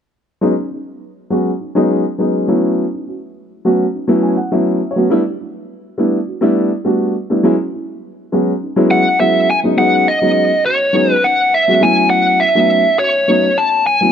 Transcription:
0.41 F#3 G#3 B3 C#4 D#4
0.57 C#4 D#4
0.71 C#4 D#4
1.30 F#3 G#3 B3 C#4 F#4
1.60 C#4 D#4
1.75 F#3 G#3 B3 C#4 D#4
2.18 F#3 G#3 B3 C#4 D#4
2.48 F#3 A3 B3 C#4 E4
2.92 C#4 D#4
3.07 C#4 F#4
3.65 F#3 A3 B3 C#4 F#4
3.93 C#4 D#4
4.08 F#3 A3 B3 C#4 E4
4.23 G#5
4.37 F#5
4.52 F#3 A3 B3 C#4 E4 E5
4.91 C#5
4.96 F#3 A3 B3 C#4 F#4
5.10 G3 A3 B3 D4 E4
5.25 D4 G4
5.40 D4 E4
5.98 G3 A3 B3 D4 E4
6.27 D4 F#4
6.41 G3 A3 B3 D4 E4
6.85 G3 A3 B3 D4 F#4
7.30 G3 A3 B3 D4 E4
7.43 F#3 G#3 B3 C#4 E4
7.60 C#4 F#4
7.73 C#4 E4
8.32 F#3 G#3 B3 C#4 F#4
8.61 C#4 D#4
8.76 F#3 G#3 B3 C#4 E4
8.91 E5 F#5
9.20 F#3 G#3 B3 C#4 E4 E5 F#5
9.51 G#5
9.64 F#3 G#3 B3 C#4 D#4
9.77 F#3 G#3 B3 C#4 D#4 F#5
10.08 D#5
10.21 F#3 G#3 B3 C#4 D#4
10.65 C#4 F#4 C#5
10.93 F#3 G#3 B3 C#4 D#4
11.12 B4
11.23 C#4 D#4 F#5
11.54 E5
11.68 F#3 G#3 B3 C#4 F#4
11.81 F#3 A3 B3 C#4 E4 G#5
12.10 F#5
12.40 E5
12.55 F#3 A3 B3 C#4 D#4
12.98 C#4 F#4 C#5
13.28 F#3 A3 B3 C#4 D#4
13.56 C#4 D#4 A5
13.87 G#5
14.01 F#3 A3 B3 C#4 E4

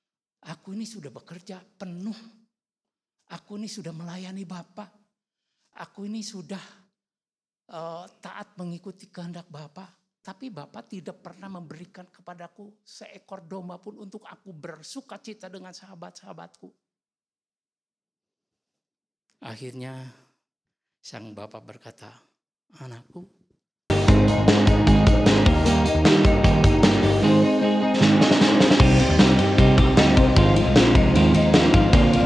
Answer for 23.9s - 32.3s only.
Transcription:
Already playing: A#3 D#4 G4
23.90 G1 A#3 D#4
24.07 G#1 G#2 D#3 G#3 C4 D#4 G#4, kick, closed hi-hat
24.27 G#3 C4 D#4 G#4, closed hi-hat
24.38 G#1
24.47 G#2 G#3 C4 D#4 G#4, snare, closed hi-hat
24.66 G#1 G#3 C4 D#4 G#4, kick, closed hi-hat
24.86 G#2 D#3 G#3 C4 D#4 G#4, kick, closed hi-hat
25.06 A#1 G#3 C4 D#4 G#4, kick, closed hi-hat
25.25 G#1 G#3 C4 D#4 G#4, snare, closed hi-hat
25.45 D#2 A#3 D#4 G4, kick, open hi-hat
25.65 D#3 G3 A#3 D#4 G4, closed hi-hat
25.84 A#3 D#4 G4, closed hi-hat
25.95 D#2
26.04 D#3 G3 A#3 D#4 G4, snare, closed hi-hat
26.24 G2 A#3 D#4 G4, kick, closed hi-hat
26.43 D#3 G3 A#3 D#4 G4, kick, closed hi-hat
26.63 G1 A#3 D#4 G4, kick, closed hi-hat
26.83 G3 A#3 D#4 G4, snare, closed hi-hat
27.02 G1 A#3 D#4 G4, open hi-hat
27.22 G#2 D#3 G#3 C4 D#4 G#4
27.41 G#3 C4 D#4 G#4
27.61 G#3 C4 D#4 G#4
27.81 G#3 C4 D#4 G#4
28.00 G#2 D#3 G#3 C4 D#4 G#4, snare
28.20 G#3 C4 D#4 G#4, snare
28.31 snare
28.39 G#3 C4 D#4 G#4, snare
28.59 G#3 C4 D#4 G#4, snare
28.70 snare
28.79 C2 C3 G3 C4 D#4 G4, kick, crash
28.99 C4 D#4 G4, ride
29.10 D#2
29.18 C2 G3 C4 D#4 G4, snare, ride
29.38 G2 C4 D#4 G4, ride
29.58 C3 G3 C4 D#4 G4, kick, ride
29.77 C2 C4 D#4 G4, kick, ride
29.97 D2 G3 C4 D#4 G4, snare, ride
30.16 C2 C4 D#4 G4, kick, ride
30.36 G#1 G#2 D#3 F3 G#3 C4 D#4 F4, kick, ride
30.56 F3 G#3 C4 F4, ride
30.66 C2
30.75 A#1 F3 G#3 C4 F4, snare, ride
30.95 C2 F3 G#3 C4 D#4 F4, kick, ride
31.14 D#2 G#2 D#3 F3 G#3 C4 F4, ride
31.33 D#2 F3 G#3 C4 D#4 F4, ride
31.53 F3 G#3 A#3 C4 F4, snare, ride
31.65 C4
31.73 G#1 F3 G#3 C4 F4, kick, ride
31.92 A#1 A#2 D3 F3 A#3 C4 D4 F4, kick, ride
32.12 F3 A#3 C4 F4, ride

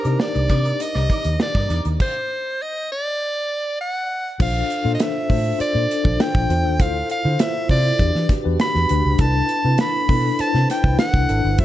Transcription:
Already playing: D4 D#4 G4 A#4 C5
0.05 C3 D4 D#4 G4 A#4 D5, closed hi-hat
0.20 D5, muted clean electric guitar stroke, snare
0.35 C2, muted clean electric guitar stroke, closed hi-hat
0.49 C3 D#4 A#4 D5, kick, closed hi-hat
0.65 muted clean electric guitar stroke, closed hi-hat
0.80 D#5, muted clean electric guitar stroke, closed hi-hat
0.95 C2 D#4 A#4 D5, snare
1.10 D#4 A#4 D5, kick, closed hi-hat
1.24 D#2, muted clean electric guitar stroke, closed hi-hat
1.40 D5, muted clean electric guitar stroke, snare
1.54 G2 D#4 A#4 D5, kick, snare
1.70 E2 D#4 A#4 D5, closed hi-hat
1.85 D#2, muted clean electric guitar stroke, closed hi-hat
2.00 C5, kick, crash
2.62 D#5
2.92 D5
3.81 F#5
4.39 A#1 D4 F4 A4 C5 F5, kick, crash
4.70 closed hi-hat
4.84 A#2 D4 F4 A4 C5
4.94 D#5
5.00 E5, snare, closed hi-hat
5.29 A2 D4 F4 A4 C5, kick, open hi-hat
5.58 D4 F4 A4 C5 D5, muted fingered electric bass stroke, closed hi-hat
5.75 A#2
5.91 closed hi-hat
6.04 A#1 D4 F4 A4 C5, kick
6.20 G5, snare, closed hi-hat
6.35 A#1, kick, snare
6.49 E2 D4 F4 A4 C5, closed hi-hat
6.65 D#2
6.79 D2 E4 F4 A4 C5 F5, kick, closed hi-hat
7.10 F5, closed hi-hat
7.24 D3 E4 F4 A4 C5
7.39 E5, snare, closed hi-hat
7.69 C3 E4 F4 A4 C5 D5, kick, open hi-hat
7.99 E2 D4 F#4 G4 B4, kick, closed hi-hat
8.15 E3, snare
8.29 kick, snare, closed hi-hat
8.44 E2 D4 F#4 G4 B4
8.60 B5, snare, closed hi-hat
8.75 E2, snare
8.89 D2 D4 F#4 G4 B4, closed hi-hat
9.05 C#2
9.19 C2 D4 E4 A4 B4 A5, kick, closed hi-hat
9.49 closed hi-hat
9.64 C3 D4 E4 A4 B4
9.78 B5, snare, closed hi-hat
10.09 B2 D4 E4 A4 B4, kick, open hi-hat
10.39 D4 E4 A4 C5 A5, muted fingered electric bass stroke, closed hi-hat
10.54 C3, snare
10.70 G5, snare, closed hi-hat
10.84 C2 D4 E4 A4 B4, kick
10.99 F#5, snare, closed hi-hat
11.14 C2, kick, snare
11.29 G#1 D4 E4 A4 B4, closed hi-hat
11.45 G1
11.58 F#2 E4 F#4 A4 C5 E5, kick, closed hi-hat

